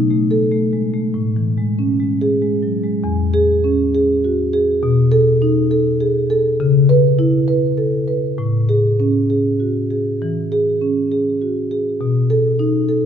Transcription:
Already playing: B2 D#4
0.10 A3
0.31 A4
0.52 A3
0.73 G#3
0.94 A3
1.14 A2
1.36 E3
1.58 G#3
1.79 C#4
2.00 G#3
2.21 G#4
2.42 G#3
2.63 F#3
2.84 G#3
3.04 E2
3.34 G#4
3.64 C#4
3.95 G#4
4.24 F#4
4.53 G#4
4.83 B2
5.12 A4
5.42 D#4
5.71 A4
6.00 G#4
6.30 A4
6.60 C#3
6.89 B4
7.19 E4
7.48 B4
7.77 A4
8.08 B4
8.38 A2
8.69 G#4
9.00 C#4
9.30 G#4
9.60 F#4
9.90 G#4
10.22 E3
10.52 G#4
10.82 C#4
11.12 G#4
11.42 F#4
11.71 G#4
12.01 B2
12.30 A4
12.59 D#4
12.89 A4

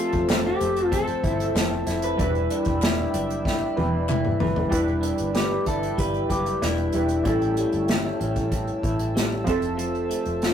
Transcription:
Already playing: F3 C4 F4 A4 C5 E5 A5 E6
0.00 A3
0.13 F1, kick, closed hi-hat
0.29 C4 F4, snare, clap, closed hi-hat
0.46 G4
0.61 F1 A3, closed hi-hat
0.76 closed hi-hat
0.92 C4 A4, kick, closed hi-hat
1.07 closed hi-hat
1.24 G1 E4, kick, closed hi-hat
1.40 closed hi-hat
1.55 F1 C4, snare, clap, closed hi-hat
1.87 F1 E4, snare, closed hi-hat
2.02 B4, closed hi-hat
2.17 E1 E3 G3 D4 E4 D5 G5 B5 E6, kick, closed hi-hat
2.22 B4
2.35 closed hi-hat
2.50 D4, closed hi-hat
2.65 E1, kick, closed hi-hat
2.82 E4, snare, clap, closed hi-hat
3.14 F#1 D4, closed hi-hat
3.30 closed hi-hat
3.45 E4, kick, snare
3.77 E1 B4, high tom
4.09 E4, clap, mid tom
4.25 mid tom
4.40 F#1 B4, floor tom
4.56 floor tom
4.69 E1 E3 G3 D4 E4 D5 B5 E6, kick, closed hi-hat
4.73 B4 G5
4.88 closed hi-hat
5.01 D4, closed hi-hat
5.18 G1, closed hi-hat
5.35 G4 B4, snare, closed hi-hat
5.66 G1 E4 A4, kick, closed hi-hat
5.83 closed hi-hat
5.97 G1 G3 B4, kick, closed hi-hat
6.14 closed hi-hat
6.30 F#1 G4 B4, kick, closed hi-hat
6.46 closed hi-hat
6.62 E1 D4 E4, snare, closed hi-hat
6.77 closed hi-hat
6.92 E1 G3 D4 E4 B4, closed hi-hat
7.09 closed hi-hat
7.23 A1 A2 G3 C#4 E4 C#5 A5, kick, closed hi-hat
7.29 A4
7.42 closed hi-hat
7.57 G3, closed hi-hat
7.73 G1, closed hi-hat
7.88 E4, snare, closed hi-hat
8.20 A1 C#4, closed hi-hat
8.36 kick, closed hi-hat
8.52 E3, kick, closed hi-hat
8.67 closed hi-hat
8.83 A1 E4, kick, closed hi-hat
8.99 closed hi-hat
9.15 G3, snare, closed hi-hat
9.44 F1 F3 C4 C5 E5, kick, closed hi-hat
9.49 A4
9.62 closed hi-hat
9.78 F3, closed hi-hat
9.95 closed hi-hat
10.09 A3, closed hi-hat
10.25 F1, closed hi-hat
10.42 F4, snare, closed hi-hat

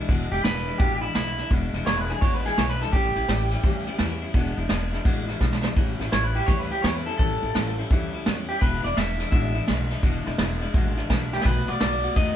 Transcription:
0.09 E1 E2 B2 E3 G#3 D4 E4, kick, ride
0.31 E1 E3 G#3 D4 E4 G4, ride
0.43 E1 E3 G#3 D4 E4 B4, snare, ride
0.67 E3 G#3 D4 E4, ride
0.78 A1 E2 B2 E3 G#3 D4 E4 G4, kick, ride
1.01 E3 G#3 D4 E4, ride
1.15 B1 E3 G#3 D4 E4, snare, ride
1.38 E3 G#3 D4 E4, snare, ride
1.51 E1 E2 B2 E3 G#3 D4 E4, kick, ride
1.73 E1 E3 G#3 D4 E4, snare, ride
1.85 E1 E3 G#3 D4 C#5, snare, ride
1.98 B4
2.09 E3 G#3 D4 E4 G#4, snare, ride
2.21 A1 E2 B2 E3 G#3 D4 E4 C#5, kick, ride
2.34 B4
2.45 E3 G#3 D4 E4 G#4, snare, ride
2.56 B1 E3 G#3 D4 E4 C#5, snare, ride
2.70 B4
2.80 E3 G#3 D4 E4 A4, snare, ride
2.92 A1 A2 E3 G3 C#4 E4 G4, kick, ride
3.15 A1 G3 C#4 E4, ride
3.28 A1 E3 G3 C#4 E4, snare, ride
3.51 G3 C#4 E4, ride
3.63 D2 A2 E3 G3 C#4 E4, kick, ride
3.87 G3 C#4 E4, snare, ride
3.99 E2 E3 G3 C#4, snare, ride
4.03 E4
4.22 G3 C#4 E4, ride
4.34 E1 E2 B2 E3 G#3 D4 E4, kick, ride
4.56 E1 G#3 D4 E4, ride
4.61 E3
4.69 E1 E3 G#3 D4, snare, ride
4.74 E4
4.92 G#3 D4 E4, snare, ride
4.96 E3
5.04 A1 E2 B2 E3 G#3 D4 E4, kick, ride
5.28 E3 G#3 D4 E4, snare, ride
5.40 B1 E3 G#3 D4 E4, kick, snare
5.52 snare
5.63 E3 G#3 D4 E4, snare
5.76 A1 A2 E3 G3 C#4 E4, kick, ride
5.99 A1 G3 C#4 E4, snare, ride
6.11 A1 E3 G3 C#4 C#5, snare, ride
6.24 B4
6.34 G3 C#4 E4 G4, ride
6.46 D2 A2 E3 G3 C#4 E4 C#5, kick, ride
6.59 B4
6.70 G3 C#4 E4 G4, ride
6.82 E2 E3 G3 C#4 C#5, snare, ride
6.94 B4
7.06 G3 C#4 E4 A4, ride
7.18 A1 A2 E3 G3 C#4 A4, kick, ride
7.22 E4
7.42 A1 G3 C#4 E4, ride
7.55 A1 E3 G3 C#4 E4, snare, ride
7.78 G3 C#4 E4, ride
7.90 D2 A2 E3 G3 C#4 E4, kick, ride
8.13 G3 C#4 E4, ride
8.26 E2 E3 G3 C#4 E4, snare, ride
8.48 G3 C#4 E4 G4, ride
8.61 E1 E2 B2 E3 G#3 D4 E4 B4, kick, ride
8.83 E1 E3 G#3 D4 E4 D5, snare, ride
8.96 E1 E3 G#3 D4 E4 E5, snare, ride
9.18 E3 G#3 D4 E4, snare, ride
9.31 A1 E2 B2 E3 G#3 D4 E4 E5, kick, ride
9.54 E3 G#3 D4 E4, ride
9.67 B1 E3 G#3 D4 E4, snare, ride
9.90 E3 G#3 D4 E4, snare, ride
10.03 E1 E2 B2 E3 G#3 D4 E4, kick, ride
10.24 E1 E3 G#3 D4 E4, snare, ride
10.38 E1 E3 G#3 D4 E4, snare, ride
10.61 E3 G#3 D4 E4, ride
10.74 A1 E2 B2 E3 G#3 D4 E4, kick, ride
10.97 E3 G#3 D4 E4, snare, ride
11.09 B1 E3 G#3 D4 E4, kick, snare, ride
11.33 E3 G#3 D4 E4 G4, snare
11.41 B1 B4, snare, ride
11.45 B2 D#3 A3 B3 F#4, kick
11.68 B1 A3 B3 F#4 D5, ride
11.80 B1 D#3 A3 B3 D5, snare, ride
11.85 F#4
12.03 B3 F#4, ride
12.07 A3
12.16 E2 B2 D#3 A3 B3 F#4 D#5, kick, ride

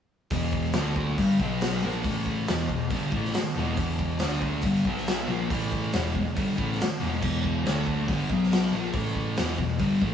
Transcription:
0.30 E1 E2 B2 E3, kick, open hi-hat
0.53 kick
0.73 D2 D3, snare, open hi-hat
0.77 A3 D4
0.96 kick
1.18 G1 G2 D3 G3, kick, open hi-hat
1.40 B1 B2 F#3 B3, kick
1.61 snare, open hi-hat
1.83 A#1 A#2 F3 A#3
2.04 A1 A2 E3 A3, kick, open hi-hat
2.26 kick
2.47 E1 E2 B2 E3, snare, open hi-hat
2.69 E1 E2 B2, kick
2.90 G1 G2 D3 G3, kick, open hi-hat
3.12 A1 A2 E3 A3, kick
3.25 snare
3.34 muted picked electric bass stroke, muted distorted electric guitar stroke, snare, open hi-hat
3.56 E1 E2 B2 E3
3.77 E1 E2 B2 E3, kick, open hi-hat
3.99 kick
4.19 D2 D3, snare, open hi-hat
4.24 A3 D4
4.42 kick
4.61 G1 G2, kick, open hi-hat
4.66 D3 G3
4.85 B1 B2 F#3 B3, kick
4.98 snare
5.07 snare, open hi-hat
5.28 A#1 A#2 F3 A#3
5.50 A1 A2 E3 A3, kick, open hi-hat
5.72 kick
5.93 E1 E2 B2 E3, snare, open hi-hat
6.15 E1 E2 B2, kick
6.36 G1 G2 D3 G3, kick, open hi-hat
6.57 A1 A2 E3 A3, kick
6.72 snare
6.79 muted distorted electric guitar stroke, muted picked electric bass stroke, snare, open hi-hat
7.00 E1 E2 B2 E3
7.22 E1 E2 B2 E3, kick, crash
7.44 kick
7.64 D2 D3 A3 D4, snare, open hi-hat
7.87 kick
8.08 G1 G2 D3 G3, kick, open hi-hat
8.30 B1 B2 F#3 B3, kick
8.43 snare
8.52 snare, open hi-hat
8.73 A#1 A#2 F3 A#3
8.93 A1 A2 E3 A3, kick, open hi-hat
9.15 kick
9.37 E1 E2 B2 E3, snare, open hi-hat
9.58 E1 E2 B2, kick
9.79 G1 G2 D3 G3, kick, open hi-hat
10.01 A1 A2 E3 A3, kick

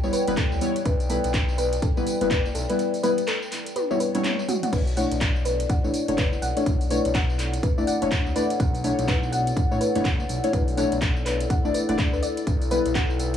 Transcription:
Already playing: D5 G5
0.03 F#1 G3 B3 E4 C#5, tambourine
0.13 B4, open hi-hat, tambourine
0.28 F#1 G3 B3 E4 B4, closed hi-hat, tambourine
0.37 A4, kick, clap, closed hi-hat, tambourine
0.52 D2, tambourine
0.61 G3 B3 E4 C#5, open hi-hat, tambourine
0.76 closed hi-hat, tambourine
0.86 B1 B4, kick, closed hi-hat, tambourine
1.00 open hi-hat, tambourine
1.10 G3 B3 E4 A4 B4, open hi-hat, tambourine
1.24 B1, closed hi-hat, tambourine
1.34 kick, clap, closed hi-hat, tambourine
1.49 tambourine
1.58 B4, open hi-hat, tambourine
1.73 closed hi-hat, tambourine
1.82 A4, kick, closed hi-hat, tambourine
1.97 A1 G3 B3 E4 B4, tambourine
2.07 open hi-hat, tambourine
2.21 F#1 G3 B3 E4 B4, closed hi-hat, tambourine
2.31 B4, kick, clap, closed hi-hat, tambourine
2.46 tambourine
2.55 B1 A4, open hi-hat, tambourine
2.70 G3 B3 E4 B4, closed hi-hat, tambourine
2.79 closed hi-hat, tambourine
2.94 open hi-hat, tambourine
3.03 G3 B3 E4 B4, open hi-hat, tambourine
3.18 closed hi-hat, tambourine
3.28 A4, clap, closed hi-hat, tambourine
3.42 tambourine
3.52 clap, open hi-hat, tambourine
3.66 closed hi-hat, tambourine
3.76 B4, closed hi-hat, high tom, tambourine
3.91 G3 B3 E4 C#5, high tom, tambourine
4.00 B4, open hi-hat, tambourine
4.15 G3 B3 E4 C#5, closed hi-hat, mid tom, tambourine
4.24 clap, closed hi-hat, mid tom, tambourine
4.39 tambourine
4.49 F#4, mid tom, open hi-hat, tambourine
4.63 F#5, closed hi-hat, mid tom, tambourine
4.73 B1 E4 B4, kick, closed hi-hat, crash, tambourine
4.87 A4, open hi-hat, tambourine
4.97 A3 D4 E4 C#5 F#5, open hi-hat, tambourine
5.12 B1, closed hi-hat, tambourine
5.21 kick, clap, closed hi-hat, tambourine
5.36 F#5, tambourine
5.45 B4, open hi-hat, tambourine
5.60 closed hi-hat, tambourine
5.69 F#5, kick, closed hi-hat, tambourine
5.84 A1 A3 D4 E4 C#5, tambourine
5.94 open hi-hat, tambourine
6.08 F#1 A3 D4 E4 C#5, closed hi-hat, tambourine
6.18 B4, kick, clap, closed hi-hat, tambourine
6.33 tambourine
6.42 B1 F#5, open hi-hat, tambourine
6.57 A3 D4 E4 C#5, closed hi-hat, tambourine
6.66 B1, kick, closed hi-hat, tambourine
6.81 open hi-hat, tambourine
6.90 A3 D4 E4 B4 C#5, open hi-hat, tambourine
7.05 B1, closed hi-hat, tambourine
7.15 F#5, kick, clap, closed hi-hat, tambourine
7.30 tambourine
7.39 clap, open hi-hat, tambourine
7.53 closed hi-hat, tambourine
7.63 B4, kick, closed hi-hat, tambourine
7.78 F#1 A3 D4 E4 D5, tambourine
7.87 F#5, open hi-hat, tambourine
8.02 F#1 A3 D4 E4 C#5, closed hi-hat, tambourine
8.11 kick, clap, closed hi-hat, tambourine
8.26 D2, tambourine
8.36 A3 D4 E4 B4 D5, open hi-hat, tambourine
8.50 closed hi-hat, tambourine
8.60 B1 F#5, kick, closed hi-hat, tambourine
8.75 open hi-hat, tambourine
8.84 A3 D4 E4 C#5, open hi-hat, tambourine
8.99 B1, closed hi-hat, tambourine
9.08 B4, kick, clap, closed hi-hat, tambourine
9.23 tambourine
9.32 F#5, open hi-hat, tambourine
9.47 closed hi-hat, tambourine
9.57 kick, closed hi-hat, tambourine
9.71 A1 A3 D4 E4 C#5, tambourine
9.81 B4, open hi-hat, tambourine
9.95 F#1 A3 D4 E4 C#5, closed hi-hat, tambourine
10.05 F#5, kick, clap, closed hi-hat, tambourine
10.20 tambourine
10.29 B1, open hi-hat, tambourine
10.44 A3 D4 E4 C#5, closed hi-hat, tambourine
10.53 B1 B4, kick, closed hi-hat, tambourine
10.68 open hi-hat, tambourine
10.77 A3 D4 E4 C#5 F#5, open hi-hat, tambourine
10.92 B1, closed hi-hat, tambourine
11.02 kick, clap, closed hi-hat, tambourine
11.17 tambourine
11.26 B4, clap, open hi-hat, tambourine
11.40 closed hi-hat, tambourine
11.50 F#5, kick, closed hi-hat, tambourine
11.65 F#1 A3 D4 E4 D5, tambourine
11.74 B4, open hi-hat, tambourine
11.89 F#1 A3 D4 E4 D5 F#5, closed hi-hat, tambourine
11.98 B5, kick, clap, closed hi-hat, tambourine
12.13 D2 B4, tambourine
12.23 D5, open hi-hat, tambourine
12.37 closed hi-hat, tambourine
12.47 B1, kick, closed hi-hat, tambourine
12.62 open hi-hat, tambourine
12.71 G3 B3 E4 B4, open hi-hat, tambourine
12.80 G5
12.86 B1, closed hi-hat, tambourine
12.95 F#5, kick, clap, closed hi-hat, tambourine
13.10 tambourine
13.19 open hi-hat, tambourine

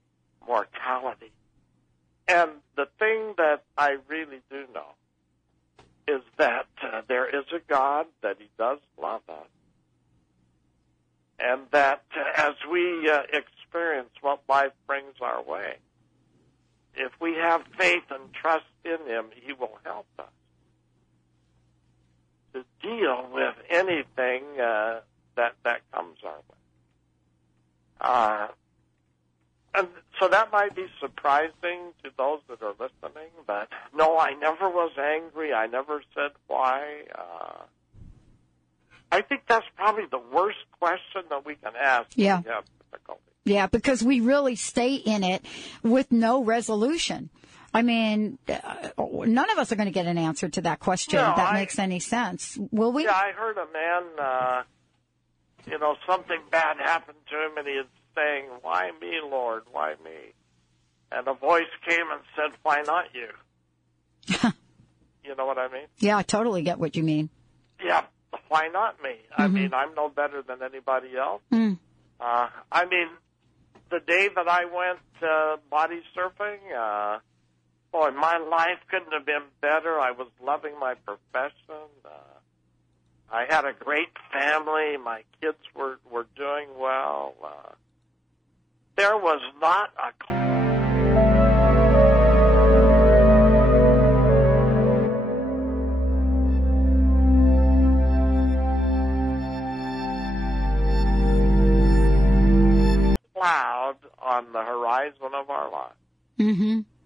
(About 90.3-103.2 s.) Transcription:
Already playing: C3 G3 F4
90.36 A1 A3
90.44 A4
90.74 B4
90.94 C#5
91.15 E5
91.94 D#5
92.72 D#5
94.29 C#5
95.09 C2 C3 G3 C4 A5
95.34 C5 G5
96.01 E5
99.75 G1 G3
99.85 E4
100.53 A#4

